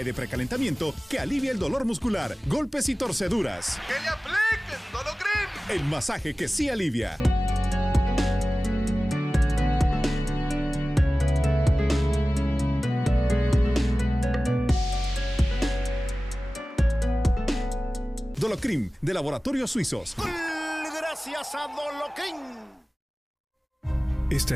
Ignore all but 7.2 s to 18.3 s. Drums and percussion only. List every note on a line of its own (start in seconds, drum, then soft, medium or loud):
7.25 kick loud
7.25 closed hi-hat medium
7.48 closed hi-hat medium
7.56 closed hi-hat medium
7.64 closed hi-hat soft
7.72 closed hi-hat medium
7.95 kick loud
7.95 closed hi-hat medium
8.18 snare loud
8.18 closed hi-hat medium
8.41 closed hi-hat medium
8.64 closed hi-hat medium
8.87 closed hi-hat medium
9.11 closed hi-hat medium
9.34 kick medium
9.34 closed hi-hat medium
9.42 closed hi-hat medium
9.50 closed hi-hat soft
9.58 closed hi-hat medium
9.81 kick loud
9.81 closed hi-hat medium
10.04 snare loud
10.04 closed hi-hat medium
10.27 closed hi-hat medium
10.51 closed hi-hat medium
10.73 closed hi-hat medium
10.97 kick loud
10.97 closed hi-hat medium
11.20 closed hi-hat medium
11.28 closed hi-hat medium
11.36 closed hi-hat soft
11.44 closed hi-hat medium
11.67 kick loud
11.67 closed hi-hat medium
11.90 snare loud
11.90 closed hi-hat medium
12.13 closed hi-hat medium
12.37 closed hi-hat medium
12.59 closed hi-hat medium
12.83 closed hi-hat medium
13.06 kick medium
13.06 closed hi-hat medium
13.30 closed hi-hat medium
13.53 kick loud
13.53 closed hi-hat medium
13.76 snare loud
13.76 closed hi-hat medium
13.99 closed hi-hat medium
14.23 closed hi-hat medium
14.34 cross-stick medium
14.45 closed hi-hat medium
14.69 kick loud
14.69 closed hi-hat medium
14.92 closed hi-hat medium
15.04 closed hi-hat soft
15.16 closed hi-hat medium
15.39 kick medium
15.39 closed hi-hat medium
15.62 snare loud
15.62 closed hi-hat medium
15.85 closed hi-hat medium
16.09 closed hi-hat medium
16.31 closed hi-hat medium
16.55 closed hi-hat medium
16.78 kick medium
16.78 closed hi-hat medium
16.78 open hi-hat medium
16.90 closed hi-hat soft
17.02 closed hi-hat medium
17.25 kick loud
17.25 closed hi-hat medium
17.48 snare loud
17.48 closed hi-hat medium
17.72 closed hi-hat medium
17.95 closed hi-hat medium
18.18 closed hi-hat medium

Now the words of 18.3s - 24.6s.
Dolocrim, de Laboratorios Suizos. Gracias a Dolocrim. Esta